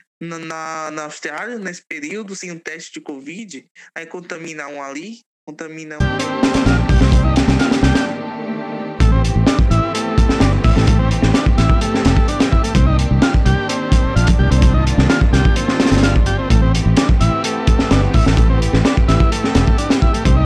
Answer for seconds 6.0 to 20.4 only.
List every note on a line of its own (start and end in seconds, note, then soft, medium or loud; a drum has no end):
6.00 8.96 D#3 medium
6.00 8.96 A#3 medium
6.00 8.96 C4 medium
6.00 8.96 D4 medium
6.00 6.18 G4 loud
6.00 8.96 G4 medium
6.19 6.65 C4 medium
6.19 closed hi-hat medium
6.43 snare loud
6.43 closed hi-hat medium
6.54 muted fingered electric bass stroke soft
6.54 snare loud
6.54 closed hi-hat medium
6.66 6.82 A#1 medium
6.66 6.77 F4 loud
6.66 snare loud
6.66 closed hi-hat medium
6.89 6.97 C2 medium
6.89 7.00 G4 loud
6.89 kick loud
6.89 open hi-hat medium
7.01 7.42 C2 loud
7.01 7.11 C4 medium
7.01 snare medium
7.12 7.23 C4 medium
7.12 kick loud
7.12 closed hi-hat medium
7.24 7.35 D#4 loud
7.36 snare loud
7.36 closed hi-hat medium
7.48 7.56 C2 loud
7.48 snare loud
7.48 closed hi-hat medium
7.59 7.71 F4 loud
7.59 snare loud
7.59 closed hi-hat medium
7.71 snare loud
7.71 closed hi-hat medium
7.83 7.91 C2 medium
7.83 8.05 G4 loud
7.83 snare loud
7.83 closed hi-hat medium
7.95 snare loud
7.95 closed hi-hat medium
8.06 swell medium
8.99 9.29 A1 medium
8.99 12.71 E3 medium
8.99 12.71 A3 medium
8.99 9.11 A3 medium
8.99 12.71 B3 medium
8.99 12.71 C4 medium
8.99 14.58 G4 medium
8.99 kick loud
8.99 closed hi-hat medium
9.12 9.22 C4 loud
9.24 closed hi-hat medium
9.36 9.43 A1 loud
9.47 9.58 D4 loud
9.47 snare loud
9.47 closed hi-hat medium
9.59 kick loud
9.70 9.79 A1 medium
9.70 9.93 E4 loud
9.70 closed hi-hat medium
9.94 10.40 A3 medium
9.94 closed hi-hat medium
10.18 kick loud
10.18 closed hi-hat medium
10.29 muted fingered electric bass stroke soft
10.29 snare medium
10.40 10.57 G1 medium
10.40 10.52 D4 loud
10.40 snare loud
10.40 closed hi-hat medium
10.64 10.72 A1 medium
10.64 10.75 E4 loud
10.64 kick medium
10.64 open hi-hat medium
10.76 11.17 A1 medium
10.76 10.86 A3 medium
10.76 snare medium
10.87 10.98 A3 medium
10.87 kick loud
10.87 closed hi-hat medium
10.99 11.10 C4 loud
11.11 closed hi-hat medium
11.22 11.31 A1 loud
11.22 snare medium
11.34 11.46 D4 loud
11.34 snare loud
11.34 closed hi-hat medium
11.46 kick medium
11.58 11.66 A1 medium
11.58 11.80 E4 loud
11.58 snare soft
11.58 closed hi-hat medium
11.70 kick medium
11.81 12.27 A3 medium
11.81 closed hi-hat medium
11.94 snare soft
12.05 12.13 E1 medium
12.05 snare loud
12.05 closed hi-hat medium
12.16 kick loud
12.28 12.40 D4 loud
12.28 closed hi-hat medium
12.40 snare loud
12.40 closed hi-hat medium
12.52 12.62 E4 loud
12.52 kick medium
12.63 12.74 A3 medium
12.63 closed hi-hat medium
12.75 13.04 C2 loud
12.75 16.47 D#3 medium
12.75 16.47 A#3 medium
12.75 12.86 C4 medium
12.75 20.21 C4 medium
12.75 16.47 D4 medium
12.75 kick loud
12.75 closed hi-hat medium
12.86 12.97 D#4 loud
12.99 closed hi-hat medium
13.11 13.19 C2 loud
13.22 13.33 F4 loud
13.22 snare loud
13.22 closed hi-hat medium
13.34 kick medium
13.46 13.54 C2 medium
13.46 13.68 G4 loud
13.46 closed hi-hat medium
13.69 14.15 C4 medium
13.69 closed hi-hat medium
13.92 kick loud
13.92 closed hi-hat medium
14.05 muted fingered electric bass stroke soft
14.16 14.32 A#1 medium
14.16 14.27 F4 loud
14.16 closed hi-hat medium
14.27 kick loud
14.27 closed hi-hat medium
14.39 14.47 C2 medium
14.39 14.50 G4 loud
14.51 14.92 C2 loud
14.51 14.61 C4 medium
14.51 closed hi-hat medium
14.62 14.73 C4 medium
14.62 16.48 F4 medium
14.62 kick loud
14.62 closed hi-hat medium
14.74 14.85 D#4 loud
14.87 closed hi-hat medium
14.98 15.06 C2 loud
14.98 snare medium
15.09 15.21 F4 loud
15.09 snare loud
15.09 closed hi-hat medium
15.21 kick medium
15.33 15.41 C2 medium
15.33 15.55 G4 loud
15.33 snare soft
15.33 closed hi-hat medium
15.45 kick loud
15.56 16.02 C4 medium
15.56 closed hi-hat medium
15.68 snare soft
15.80 snare medium
15.80 closed hi-hat medium
15.86 snare medium
15.86 closed hi-hat medium
15.91 16.44 G1 medium
15.91 snare medium
15.91 closed hi-hat medium
15.97 snare medium
15.97 closed hi-hat medium
16.03 16.14 F4 loud
16.03 snare loud
16.03 closed hi-hat medium
16.16 kick medium
16.26 16.37 G4 loud
16.26 closed hi-hat medium
16.38 16.49 C4 medium
16.50 16.80 A1 loud
16.50 20.21 E3 medium
16.50 20.21 A3 medium
16.50 16.61 A3 medium
16.50 20.21 B3 medium
16.50 20.45 G4 medium
16.50 kick loud
16.50 closed hi-hat medium
16.62 16.72 C4 loud
16.75 closed hi-hat medium
16.86 16.93 A1 loud
16.97 17.08 D4 loud
16.97 snare loud
16.97 closed hi-hat loud
17.09 kick loud
17.20 17.29 A1 medium
17.20 17.43 E4 loud
17.20 closed hi-hat medium
17.44 17.90 A3 medium
17.44 closed hi-hat medium
17.67 kick medium
17.67 closed hi-hat medium
17.79 muted fingered electric bass stroke soft
17.79 snare medium
17.91 18.07 G1 medium
17.91 18.02 D4 loud
17.91 snare loud
17.91 closed hi-hat medium
18.14 18.22 A1 medium
18.14 18.25 E4 loud
18.14 kick loud
18.14 open hi-hat medium
18.26 18.67 A1 loud
18.26 18.36 A3 medium
18.26 snare medium
18.37 18.48 A3 medium
18.37 kick loud
18.37 closed hi-hat medium
18.50 18.60 C4 loud
18.62 closed hi-hat medium
18.73 18.81 A1 loud
18.73 snare soft
18.84 18.96 D4 loud
18.84 snare loud
18.84 closed hi-hat medium
18.97 kick medium
19.08 19.16 A1 medium
19.08 19.30 E4 loud
19.08 snare soft
19.08 closed hi-hat medium
19.20 kick medium
19.32 19.77 A3 medium
19.32 closed hi-hat medium
19.44 snare soft
19.55 19.63 E1 loud
19.55 snare loud
19.55 closed hi-hat medium
19.67 kick medium
19.78 19.89 D4 loud
19.78 closed hi-hat medium
19.90 snare loud
19.90 closed hi-hat medium
20.02 20.12 E4 loud
20.02 kick medium
20.13 20.24 A3 medium
20.13 closed hi-hat medium
20.25 20.45 C2 loud
20.25 20.45 D#3 medium
20.25 20.45 A#3 medium
20.25 20.36 C4 medium
20.25 20.45 C4 medium
20.25 20.45 D4 medium
20.25 kick loud
20.25 closed hi-hat medium
20.37 20.45 D#4 loud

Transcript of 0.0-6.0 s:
na, na, Austrália nesse período sem um teste de Covid, aí contamina um ali, contamina